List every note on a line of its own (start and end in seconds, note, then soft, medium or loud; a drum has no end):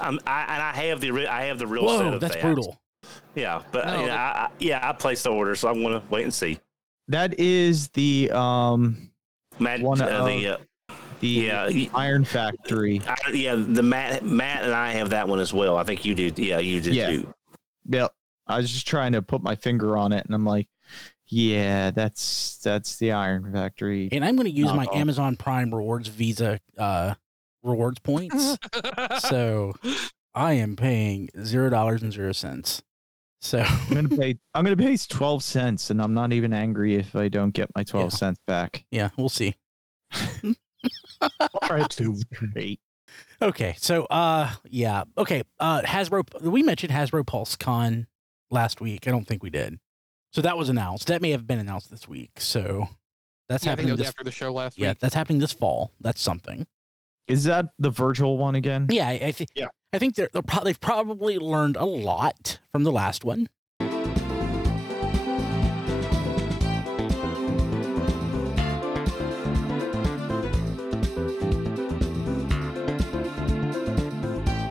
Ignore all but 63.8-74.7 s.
63.80 64.63 C3 medium
63.80 64.64 F3 medium
63.80 64.63 A3 medium
63.80 64.13 E4 medium
63.80 64.13 E5 loud
63.80 closed hi-hat soft
63.91 64.05 E4 medium
63.91 64.03 G4 medium
63.91 64.03 A4 medium
63.91 closed hi-hat medium
63.91 tambourine medium
64.04 64.13 A1 medium
64.04 64.09 G4 soft
64.04 64.09 A4 soft
64.04 closed hi-hat medium
64.16 64.34 C2 medium
64.16 64.64 F4 medium
64.16 64.65 F5 medium
64.16 kick loud
64.16 snare loud
64.16 tambourine medium
64.16 high conga medium
64.29 64.42 E4 medium
64.29 64.42 G4 medium
64.29 64.42 A4 medium
64.29 closed hi-hat soft
64.29 tambourine medium
64.40 64.59 G#1 medium
64.40 64.54 F3 medium
64.40 64.54 C4 medium
64.40 open hi-hat medium
64.40 high conga medium
64.53 64.66 E4 medium
64.53 64.66 G4 medium
64.53 64.66 A4 medium
64.53 closed hi-hat medium
64.53 tambourine soft
64.65 64.75 A1 loud
64.65 64.79 A2 medium
64.65 66.60 C3 medium
64.65 64.79 E3 medium
64.65 66.60 G3 medium
64.65 66.60 A3 medium
64.65 65.86 G4 medium
64.65 65.86 G5 medium
64.65 kick loud
64.65 closed hi-hat medium
64.65 tambourine medium
64.65 muted conga medium
64.78 tambourine medium
64.89 65.03 G4 medium
64.89 65.03 B4 medium
64.89 closed hi-hat medium
64.89 muted conga medium
65.02 65.11 G1 medium
65.02 closed hi-hat soft
65.14 kick loud
65.14 snare loud
65.14 tambourine medium
65.14 high conga medium
65.27 65.39 C4 medium
65.27 65.39 G4 medium
65.27 65.40 B4 medium
65.38 65.66 A1 medium
65.38 closed hi-hat medium
65.38 tambourine medium
65.38 muted conga soft
65.51 65.62 A2 medium
65.51 65.62 E3 medium
65.51 snare soft
65.51 closed hi-hat soft
65.62 65.77 A2 medium
65.62 65.77 E3 medium
65.62 kick loud
65.62 snare medium
65.62 tambourine medium
65.62 muted conga medium
65.86 66.06 G1 medium
65.86 66.01 C4 medium
65.86 66.60 E4 medium
65.86 66.00 G4 medium
65.86 66.00 B4 medium
65.86 66.60 E5 medium
65.86 snare medium
65.86 tambourine soft
66.01 66.05 G4 soft
66.01 66.06 B4 soft
66.01 snare medium
66.01 tambourine soft
66.12 66.30 D2 medium
66.12 66.26 A2 medium
66.12 66.26 E3 medium
66.12 kick loud
66.12 snare medium
66.12 tambourine medium
66.12 high conga medium
66.25 66.37 C4 medium
66.25 66.37 G4 medium
66.25 66.36 B4 medium
66.25 tambourine medium
66.36 66.55 G#1 medium
66.36 66.42 G4 soft
66.36 66.42 B4 soft
66.36 snare loud
66.36 high conga medium
66.50 snare loud
66.50 tambourine soft
66.61 66.79 A1 loud
66.61 66.75 A2 soft
66.61 68.56 C3 medium
66.61 66.75 E3 medium
66.61 68.56 G3 medium
66.61 70.51 A3 medium
66.61 66.72 G4 loud
66.61 66.72 G5 loud
66.61 kick loud
66.61 closed hi-hat medium
66.61 tambourine medium
66.74 tambourine medium
66.86 66.96 E4 medium
66.86 66.99 G4 medium
66.86 67.00 B4 medium
66.86 66.96 E5 medium
66.86 closed hi-hat medium
66.99 67.07 A2 loud
66.99 closed hi-hat soft
66.99 tambourine soft
67.09 67.57 C4 loud
67.09 67.57 C5 loud
67.09 kick medium
67.09 snare loud
67.09 tambourine medium
67.23 67.32 E2 medium
67.23 67.36 C4 medium
67.23 67.36 G4 medium
67.23 67.36 B4 medium
67.35 open hi-hat medium
67.35 tambourine medium
67.47 67.56 G2 medium
67.47 67.59 A2 medium
67.47 67.59 E3 medium
67.47 closed hi-hat soft
67.47 tambourine soft
67.58 67.73 A2 medium
67.58 67.73 E3 medium
67.58 kick loud
67.58 closed hi-hat medium
67.58 tambourine medium
67.72 67.81 A2 loud
67.72 67.82 B3 medium
67.72 67.82 B4 medium
67.72 closed hi-hat soft
67.83 67.98 C4 medium
67.83 67.96 G4 medium
67.83 67.97 B4 medium
67.83 closed hi-hat medium
67.83 tambourine medium
67.96 68.06 E2 medium
67.96 68.31 C4 medium
67.96 68.02 G4 soft
67.96 68.02 B4 soft
67.96 68.31 C5 loud
67.96 closed hi-hat medium
68.07 68.26 E2 medium
68.07 68.14 G4 soft
68.07 68.14 B4 soft
68.07 kick loud
68.07 snare loud
68.07 tambourine medium
68.21 68.34 A2 medium
68.21 68.34 E3 medium
68.21 tambourine medium
68.33 68.58 C#2 medium
68.33 68.47 C4 medium
68.33 68.47 G4 medium
68.33 68.47 B4 medium
68.33 open hi-hat medium
68.46 closed hi-hat soft
68.46 tambourine soft
68.56 68.76 D2 loud
68.56 70.52 D3 medium
68.56 68.71 D3 medium
68.56 68.72 A3 medium
68.56 74.70 C4 medium
68.56 70.52 F4 medium
68.56 68.68 F4 loud
68.56 68.68 F5 loud
68.56 kick loud
68.56 closed hi-hat medium
68.56 tambourine medium
68.69 closed hi-hat soft
68.69 tambourine soft
68.82 68.92 D4 medium
68.82 68.96 F4 medium
68.82 68.96 C5 medium
68.82 68.92 D5 medium
68.82 closed hi-hat medium
68.96 69.04 D3 loud
68.96 closed hi-hat soft
69.06 69.53 C4 medium
69.06 69.53 C5 loud
69.06 kick loud
69.06 snare medium
69.06 tambourine medium
69.19 69.28 D2 medium
69.19 69.32 E4 medium
69.19 69.32 F4 medium
69.19 69.32 C5 medium
69.19 closed hi-hat soft
69.31 open hi-hat medium
69.31 tambourine medium
69.44 69.53 D2 medium
69.44 69.55 D3 medium
69.44 69.55 A3 medium
69.44 snare soft
69.44 closed hi-hat soft
69.55 69.70 D3 medium
69.55 69.70 A3 medium
69.55 kick loud
69.55 closed hi-hat medium
69.55 tambourine medium
69.69 69.78 D3 medium
69.69 69.78 B3 medium
69.69 69.79 B4 medium
69.69 closed hi-hat soft
69.79 69.94 E4 medium
69.79 69.91 F4 medium
69.79 69.92 C5 medium
69.79 closed hi-hat medium
69.79 tambourine medium
69.93 70.02 A2 medium
69.93 70.03 C4 medium
69.93 69.98 F4 soft
69.93 69.98 C5 soft
69.93 70.03 C5 medium
69.93 closed hi-hat medium
69.93 tambourine soft
70.04 70.15 D3 loud
70.04 70.16 D4 medium
70.04 70.10 F4 soft
70.04 70.10 C5 medium
70.04 70.16 D5 medium
70.04 kick loud
70.04 snare loud
70.04 tambourine medium
70.17 70.30 D3 medium
70.17 70.30 A3 medium
70.17 70.28 D4 medium
70.17 70.27 D5 medium
70.17 tambourine medium
70.29 70.39 A2 medium
70.29 70.40 C4 medium
70.29 70.43 E4 medium
70.29 70.43 F4 medium
70.29 70.43 C5 medium
70.29 70.41 C5 medium
70.29 open hi-hat medium
70.42 70.51 G#1 medium
70.42 70.52 B3 medium
70.42 70.52 B4 medium
70.42 closed hi-hat soft
70.42 tambourine soft
70.53 70.72 A1 loud
70.53 70.68 A2 medium
70.53 70.68 E3 medium
70.53 74.70 A3 medium
70.53 72.48 G4 medium
70.53 kick loud
70.53 closed hi-hat medium
70.53 tambourine medium
70.67 closed hi-hat soft
70.67 tambourine medium
70.78 70.92 G4 medium
70.78 70.92 B4 medium
70.78 closed hi-hat medium
70.91 71.01 A2 loud
70.91 closed hi-hat soft
70.91 tambourine soft
71.03 kick loud
71.03 snare loud
71.03 tambourine medium
71.16 71.25 E2 medium
71.16 71.28 C4 medium
71.16 71.28 G4 medium
71.16 71.29 B4 medium
71.28 open hi-hat medium
71.28 tambourine medium
71.40 71.50 G2 medium
71.40 71.52 A2 medium
71.40 71.52 E3 medium
71.40 snare soft
71.40 closed hi-hat medium
71.40 tambourine soft
71.51 71.66 A2 medium
71.51 71.66 E3 medium
71.51 muted fingered electric bass stroke soft
71.51 kick loud
71.51 closed hi-hat medium
71.51 tambourine medium
71.65 71.74 A2 medium
71.65 closed hi-hat soft
71.76 71.91 C4 medium
71.76 71.90 G4 medium
71.76 71.91 B4 medium
71.76 closed hi-hat medium
71.76 tambourine medium
71.89 71.99 E2 medium
71.89 71.95 G4 soft
71.89 71.95 B4 soft
71.89 closed hi-hat medium
72.01 72.19 E2 medium
72.01 72.07 G4 soft
72.01 72.07 B4 soft
72.01 kick loud
72.01 snare loud
72.01 tambourine medium
72.14 72.27 A2 medium
72.14 72.27 E3 medium
72.14 closed hi-hat soft
72.14 tambourine medium
72.26 72.51 C#2 medium
72.26 72.40 C4 medium
72.26 72.40 G4 medium
72.26 72.40 B4 medium
72.26 open hi-hat medium
72.39 closed hi-hat soft
72.39 tambourine soft
72.49 72.69 D2 medium
72.49 74.45 D3 medium
72.49 72.65 D3 medium
72.49 72.65 A3 medium
72.49 74.45 F4 medium
72.49 kick loud
72.49 closed hi-hat loud
72.49 tambourine medium
72.61 closed hi-hat soft
72.61 tambourine soft
72.76 72.89 F4 medium
72.76 72.89 C5 medium
72.76 closed hi-hat medium
72.88 72.96 D3 loud
72.88 closed hi-hat medium
72.99 kick loud
72.99 snare loud
72.99 tambourine medium
73.13 73.21 D2 loud
73.13 73.25 E4 medium
73.13 73.25 F4 medium
73.13 73.25 C5 medium
73.24 open hi-hat medium
73.24 tambourine medium
73.36 73.46 D2 medium
73.36 73.49 D3 medium
73.36 73.49 A3 medium
73.36 closed hi-hat soft
73.36 tambourine soft
73.47 73.63 D3 medium
73.47 73.63 A3 medium
73.47 muted fingered electric bass stroke soft
73.47 kick loud
73.47 closed hi-hat medium
73.47 tambourine medium
73.63 73.71 D3 medium
73.72 73.87 E4 medium
73.72 73.87 F4 medium
73.72 73.87 C5 medium
73.72 closed hi-hat medium
73.72 tambourine medium
73.86 73.95 A2 medium
73.86 73.92 F4 soft
73.86 73.92 C5 soft
73.86 closed hi-hat medium
73.86 tambourine soft
73.97 74.07 D3 loud
73.97 74.04 F4 soft
73.97 74.03 C5 soft
73.97 kick loud
73.97 snare loud
73.97 tambourine medium
74.10 74.24 D3 medium
74.10 74.24 A3 medium
74.10 tambourine medium
74.23 74.32 A2 medium
74.23 74.36 E4 medium
74.23 74.36 F4 medium
74.23 74.37 C5 medium
74.23 open hi-hat medium
74.36 74.44 G#1 medium
74.36 closed hi-hat soft
74.46 74.65 A1 loud
74.46 74.61 A2 medium
74.46 74.61 E3 medium
74.46 74.57 G4 loud
74.46 74.70 G4 medium
74.46 74.57 G5 loud
74.46 kick loud
74.46 closed hi-hat medium
74.46 tambourine medium
74.46 muted conga medium
74.59 tambourine soft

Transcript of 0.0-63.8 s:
I'm, I, and I have the I have the real set Whoa, of that's that. brutal. Yeah, but No, you know, I, I, yeah, I placed the order, so I'm going to wait and see. That is the um Matt, One uh, of- the uh, the Yeah, Iron Factory. I, yeah, the Matt, Matt and I have that one as well. I think you did. Yeah, you did Yeah. too. Yep. I was just trying to put my finger on it, and I'm like, yeah, that's that's the Iron Factory. And I'm gonna use my Knockoff. Amazon Prime rewards visa uh rewards points. so I am paying zero dollars and zero cents. So I'm gonna pay. I'm gonna pay twelve cents, and I'm not even angry if I don't get my twelve Yeah. cents back. yeah, we'll see. All right. too Great. Okay, so uh yeah. Okay. Uh Hasbro we mentioned Hasbro Pulse Con last week. I don't think we did. So that was announced. That may have been announced this week. So that's Yeah, I think happening was this after the show last Yeah, week. that's happening this fall. That's something. Is that the virtual one again? Yeah, I, I think. Yeah. I think they're, they're pro- they've probably learned a lot from the last one,